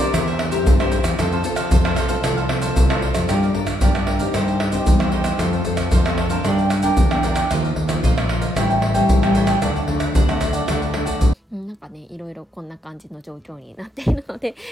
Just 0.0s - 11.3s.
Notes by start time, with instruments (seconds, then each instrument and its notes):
Already playing: nylon-string guitar D3
0.00 nylon-string guitar C4 G4 A#4, cavaquinho A#4 C5 D5
0.13 fretless electric bass E2, nylon-string guitar E3, cavaquinho E4 A#4 C5 E5, pandeiro, tamborim, maracas, surdo
0.27 cavaquinho A#4 C5 E5, pandeiro, maracas
0.39 muted cavaquinho stroke, pandeiro, tamborim
0.51 nylon-string guitar C4 G4 A#4, cavaquinho A#4 C5 E5, pandeiro, maracas
0.66 fretless electric bass G2, nylon-string guitar E3, pandeiro, maracas, surdo
0.79 nylon-string guitar C4 G4 A#4, cavaquinho A#4 C5 E5, pandeiro, tamborim, maracas
0.91 cavaquinho E4 A#4 C5 E5, pandeiro, maracas
1.04 fretless electric bass E2, pandeiro, tamborim, maracas
1.18 fretless electric bass F2, nylon-string guitar F3 C4 F4 A4, cavaquinho F4 A4 C5 F5, pandeiro, tamborim, maracas, surdo
1.32 cavaquinho A4 C5 F5, pandeiro, maracas
1.44 nylon-string guitar C4 F4 A4, muted cavaquinho stroke, pandeiro, maracas
1.56 cavaquinho A4 C5 F5, pandeiro, tamborim, maracas
1.71 fretless electric bass F2, nylon-string guitar C3, cavaquinho F4 A4 C5 F5, pandeiro, maracas, surdo
1.84 nylon-string guitar C4 F4 A4, cavaquinho A4 C5 F5, pandeiro, tamborim, maracas
1.96 cavaquinho F4 A4 C5 F5, pandeiro, tamborim, maracas
2.08 nylon-string guitar C4 F4 A4, cavaquinho A4 C5 F5, pandeiro, maracas
2.23 fretless electric bass C2, nylon-string guitar F3 C4 F4 A4, cavaquinho F4 A4 C5 F5, pandeiro, tamborim, maracas, surdo
2.37 cavaquinho A4 C5 F5, pandeiro, maracas
2.48 nylon-string guitar C4 F4 A4, muted cavaquinho stroke, pandeiro, tamborim
2.61 cavaquinho A4 C5 F5, pandeiro, maracas
2.76 fretless electric bass C2, nylon-string guitar C3, pandeiro, maracas, surdo
2.89 nylon-string guitar C4 F4 A4, cavaquinho A4 C5 F5, pandeiro, tamborim, maracas
3.01 cavaquinho F4 A4 C5 F5, pandeiro
3.15 fretless electric bass F2, pandeiro, tamborim, maracas
3.29 fretless electric bass G2, nylon-string guitar G3 D4 F4 A#4, cavaquinho G4 A#4 D5 F5, pandeiro, tamborim, maracas, surdo
3.42 cavaquinho A#4 D5 F5, pandeiro, maracas
3.54 fretless electric bass G2, nylon-string guitar D4 F4 A#4, muted cavaquinho stroke, pandeiro, surdo
3.67 pandeiro, tamborim, maracas, surdo
3.81 fretless electric bass G2, nylon-string guitar D3 D4 F4 A#4, cavaquinho G4 A#4 D5 F5, pandeiro, maracas, surdo
3.95 cavaquinho A#4 D5 F5, pandeiro, tamborim, maracas
4.06 cavaquinho G4 A#4 D5 F5, pandeiro, tamborim
4.18 nylon-string guitar C4 D#4 G4, cavaquinho A#4 D5 F5, pandeiro, maracas, surdo
4.33 fretless electric bass G2, nylon-string guitar G3, cavaquinho D#4 G4 C5 D#5, pandeiro, tamborim, maracas, surdo
4.47 cavaquinho G4 C5 D#5, pandeiro, maracas
4.59 muted cavaquinho stroke, pandeiro, tamborim
4.71 nylon-string guitar C4 D#4 G4, cavaquinho G4 C5 D#5, pandeiro, maracas, surdo
4.86 fretless electric bass E2, nylon-string guitar G3, pandeiro, maracas, surdo
5.00 cavaquinho G4 C5 D#5, pandeiro, tamborim, maracas
5.12 nylon-string guitar C4 D#4 G4, cavaquinho D#4 G4 C5 D#5, pandeiro, surdo
5.24 cavaquinho G4 C5 D#5, pandeiro, tamborim, maracas
5.39 fretless electric bass F2, nylon-string guitar F3 C4 F4 A4, cavaquinho F4 A4 C5 F5, pandeiro, tamborim, maracas, surdo
5.52 cavaquinho A4 C5 F5, pandeiro, maracas
5.65 fretless electric bass F2, nylon-string guitar C4 F4 A4, muted cavaquinho stroke, pandeiro, maracas, surdo
5.77 pandeiro, tamborim, maracas, surdo
5.91 fretless electric bass F2, nylon-string guitar C3, cavaquinho F4 A4 C5 F5, pandeiro, maracas, surdo
6.06 nylon-string guitar C4 F4 A4, cavaquinho A4 C5 F5, pandeiro, tamborim, maracas
6.18 cavaquinho F4 A4 C5 F5, pandeiro, tamborim
6.30 nylon-string guitar A#3 D4 A#4, cavaquinho A4 C5 F5, pandeiro, maracas, surdo
6.45 fretless electric bass G2, nylon-string guitar G3, cavaquinho D4 A#4 D5 G5, pandeiro, tamborim, maracas, surdo
6.58 cavaquinho A#4 D5 G5, pandeiro, maracas
6.70 muted cavaquinho stroke, pandeiro, tamborim, maracas
6.83 nylon-string guitar A#3 D4 A#4, cavaquinho A#4 D5 G5, pandeiro, maracas, surdo
6.97 fretless electric bass E2, nylon-string guitar D3, pandeiro, maracas, surdo
7.11 cavaquinho A#4 D5 G5, pandeiro, tamborim, maracas
7.23 nylon-string guitar A#3 D4 A#4, cavaquinho D4 A#4 D5 G5, pandeiro, maracas
7.36 cavaquinho A#4 D5 G5, pandeiro, tamborim, maracas
7.50 fretless electric bass D#2, nylon-string guitar D#3 F3 A#3 F4, cavaquinho F4 A#4 D#5 F5, pandeiro, tamborim, maracas, surdo
7.64 cavaquinho A#4 D#5 F5, pandeiro, maracas
7.76 fretless electric bass D#2, muted cavaquinho stroke, pandeiro, surdo
7.89 nylon-string guitar F3 A#3 F4, pandeiro, tamborim, maracas, surdo
8.03 fretless electric bass A#1, nylon-string guitar A#2, cavaquinho F4 A#4 D#5 F5, pandeiro, maracas, surdo
8.17 nylon-string guitar F3 A#3 F4, cavaquinho A#4 D#5 F5, pandeiro, tamborim, maracas
8.29 cavaquinho F4 A#4 D#5 F5, pandeiro, tamborim
8.41 cavaquinho A#4 D#5 F5, pandeiro, maracas, surdo
8.56 fretless electric bass A1, nylon-string guitar A2 G3 C#4 E4, cavaquinho E4 A4 C#5 G5, pandeiro, tamborim, maracas, surdo
8.70 cavaquinho A4 C#5 G5, pandeiro, maracas
8.82 muted cavaquinho stroke, pandeiro, tamborim
8.94 nylon-string guitar G3 C#4 E4, cavaquinho A4 C#5 G5, pandeiro, maracas, surdo
9.09 fretless electric bass A1, nylon-string guitar E3, pandeiro, maracas, surdo
9.23 nylon-string guitar G3 C#4 E4, cavaquinho A4 C#5 G5, pandeiro, tamborim, maracas
9.35 cavaquinho E4 A4 C#5 G5, pandeiro, maracas
9.47 cavaquinho A4 C#5 G5, pandeiro, tamborim, maracas
9.62 fretless electric bass D2, nylon-string guitar D3 F#3 A3 D4, cavaquinho D4 A4 D5 F#5, pandeiro, tamborim, maracas, surdo
9.75 cavaquinho A4 D5 F#5, pandeiro, maracas
9.88 fretless electric bass D2, nylon-string guitar F#3 A3 D4, muted cavaquinho stroke, pandeiro, surdo
10.00 pandeiro, tamborim, maracas, surdo
10.14 fretless electric bass D2, nylon-string guitar A2, cavaquinho D4 A4 D5 F#5, pandeiro, maracas, surdo
10.28 nylon-string guitar F#3 A3 D4, cavaquinho A4 D5 F#5, pandeiro, tamborim, maracas
10.40 cavaquinho D4 A4 D5 F#5, pandeiro, tamborim, maracas
10.53 cavaquinho A4 D5 F#5, pandeiro, maracas, surdo
10.67 fretless electric bass D2, nylon-string guitar D3 F#3 A3 D4, cavaquinho D4 A4 D5 F#5, pandeiro, tamborim, maracas, surdo
10.82 cavaquinho A4 D5 F#5, pandeiro, maracas
10.94 nylon-string guitar F#3 A3 D4, muted cavaquinho stroke, pandeiro, tamborim
11.05 cavaquinho A4 D5 F#5, pandeiro, maracas, surdo
11.21 fretless electric bass D2, nylon-string guitar A2, pandeiro, maracas, surdo